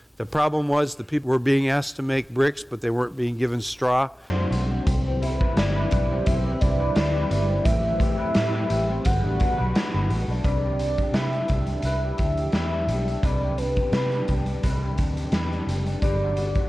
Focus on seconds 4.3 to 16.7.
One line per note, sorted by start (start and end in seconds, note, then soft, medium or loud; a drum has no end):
4.30 4.45 F#2 medium
4.30 4.94 D3 medium
4.30 4.84 F#3 medium
4.30 4.84 A3 medium
4.30 4.70 C4 medium
4.30 9.01 C4 medium
4.30 4.84 D4 medium
4.30 4.49 F#4 medium
4.30 4.49 D5 medium
4.36 5.41 C5 medium
4.51 4.79 B1 medium
4.51 4.94 F#4 medium
4.51 closed hi-hat medium
4.71 5.06 C4 medium
4.87 5.42 C2 loud
4.87 7.63 G3 medium
4.87 9.02 E4 medium
4.87 9.01 G4 medium
4.87 9.02 B4 medium
4.87 kick loud
4.87 closed hi-hat loud
5.06 6.10 C4 medium
5.22 5.57 E4 medium
5.22 closed hi-hat medium
5.41 5.75 B4 medium
5.41 kick medium
5.56 5.84 G1 loud
5.56 5.91 E4 medium
5.56 6.28 D5 medium
5.56 snare loud
5.56 closed hi-hat medium
5.76 6.79 B4 medium
5.91 6.20 B1 medium
5.91 6.61 E4 medium
5.91 kick loud
5.91 closed hi-hat medium
6.11 6.45 C4 medium
6.26 6.54 B1 medium
6.26 6.62 E5 medium
6.26 kick loud
6.26 closed hi-hat loud
6.46 7.48 C4 medium
6.60 6.90 C2 medium
6.60 6.94 E4 medium
6.60 7.30 D5 loud
6.60 kick loud
6.60 closed hi-hat medium
6.80 7.14 B4 medium
6.95 7.24 D2 loud
6.95 7.29 E4 medium
6.95 snare loud
6.95 closed hi-hat medium
7.15 7.86 B4 medium
7.30 7.59 G1 medium
7.30 7.73 E4 medium
7.30 7.66 D5 medium
7.30 closed hi-hat medium
7.49 7.73 C4 medium
7.64 8.21 A1 loud
7.64 9.12 A2 loud
7.64 9.04 A3 medium
7.64 9.07 E5 loud
7.64 kick loud
7.64 closed hi-hat loud
7.83 8.88 C4 medium
7.99 8.34 G4 medium
7.99 kick medium
7.99 closed hi-hat medium
8.18 8.54 B4 medium
8.34 8.63 A2 medium
8.34 8.69 G4 medium
8.34 snare loud
8.34 closed hi-hat medium
8.54 9.57 B4 medium
8.70 8.98 A1 medium
8.70 9.38 G4 medium
8.70 closed hi-hat medium
8.89 9.12 C4 medium
9.04 9.21 G1 loud
9.04 10.43 D3 medium
9.04 12.54 G3 medium
9.04 10.43 G3 medium
9.04 10.43 B3 medium
9.04 10.43 F#4 medium
9.04 10.43 B4 medium
9.04 10.10 F#5 loud
9.04 kick loud
9.04 closed hi-hat loud
9.23 9.37 A1 medium
9.23 10.28 D4 medium
9.38 9.72 F#4 medium
9.38 kick medium
9.38 closed hi-hat medium
9.57 9.72 B1 medium
9.57 9.92 B4 medium
9.73 10.08 F#4 medium
9.73 snare loud
9.73 closed hi-hat medium
9.92 10.06 G1 medium
9.92 10.44 B4 medium
10.09 10.25 A1 loud
10.09 10.52 F#4 medium
10.09 open hi-hat medium
10.28 10.41 B1 medium
10.28 10.80 D4 medium
10.44 11.00 C2 medium
10.44 11.84 C3 medium
10.44 11.14 B4 medium
10.44 11.15 D5 loud
10.44 kick loud
10.44 closed hi-hat loud
10.63 10.99 G4 soft
10.79 11.33 D4 medium
10.79 closed hi-hat medium
10.98 11.49 G4 medium
10.98 kick medium
10.98 closed hi-hat soft
11.13 11.41 C3 medium
11.13 11.85 B4 medium
11.13 11.83 E5 loud
11.13 snare loud
11.13 closed hi-hat medium
11.33 11.68 D4 medium
11.33 closed hi-hat soft
11.48 11.77 C2 medium
11.48 12.05 G4 soft
11.48 kick medium
11.48 closed hi-hat medium
11.66 12.19 D4 medium
11.66 closed hi-hat soft
11.82 12.11 C2 loud
11.82 12.54 B4 medium
11.82 13.26 E5 loud
11.82 closed hi-hat medium
12.05 12.38 G4 soft
12.18 12.47 D2 medium
12.18 12.72 D4 medium
12.18 kick medium
12.18 closed hi-hat medium
12.37 12.89 G4 medium
12.37 closed hi-hat medium
12.52 12.89 E2 medium
12.52 13.24 B4 medium
12.52 snare loud
12.52 closed hi-hat medium
12.73 13.08 D4 soft
12.87 13.16 B1 medium
12.87 13.43 G4 soft
12.87 closed hi-hat medium
13.08 13.58 D4 soft
13.08 closed hi-hat soft
13.23 13.79 C2 medium
13.23 14.62 C3 medium
13.23 13.93 B4 medium
13.23 13.59 D5 loud
13.23 kick loud
13.23 closed hi-hat medium
13.43 13.78 G4 medium
13.58 14.13 D4 medium
13.58 14.97 B4 loud
13.58 closed hi-hat medium
13.76 14.28 G4 medium
13.76 kick medium
13.76 closed hi-hat soft
13.92 14.20 C3 medium
13.92 14.63 B4 medium
13.92 snare loud
13.92 closed hi-hat medium
14.12 14.47 D4 medium
14.12 closed hi-hat soft
14.28 14.56 C2 medium
14.28 14.82 G4 medium
14.28 kick medium
14.28 closed hi-hat medium
14.46 14.98 D4 medium
14.46 closed hi-hat soft
14.63 14.98 C2 medium
14.63 16.10 C3 medium
14.63 15.33 B4 medium
14.63 kick medium
14.63 closed hi-hat medium
14.83 15.18 G4 medium
14.98 15.26 D2 medium
14.98 15.53 D4 medium
14.98 kick medium
14.98 closed hi-hat medium
15.17 15.68 G4 medium
15.17 closed hi-hat soft
15.32 15.60 E2 medium
15.32 16.04 B4 medium
15.32 snare loud
15.32 closed hi-hat medium
15.53 15.87 D4 medium
15.53 closed hi-hat soft
15.67 15.95 F#1 medium
15.67 16.22 G4 soft
15.67 closed hi-hat medium
15.86 16.38 D4 medium
15.86 closed hi-hat soft
16.02 16.58 G1 medium
16.02 16.68 G3 medium
16.02 16.68 B4 medium
16.02 16.68 D5 loud
16.02 kick loud
16.02 closed hi-hat medium
16.23 16.58 F#4 medium
16.37 16.68 D4 medium
16.37 closed hi-hat medium
16.55 16.68 F#4 medium
16.55 kick medium
16.55 closed hi-hat soft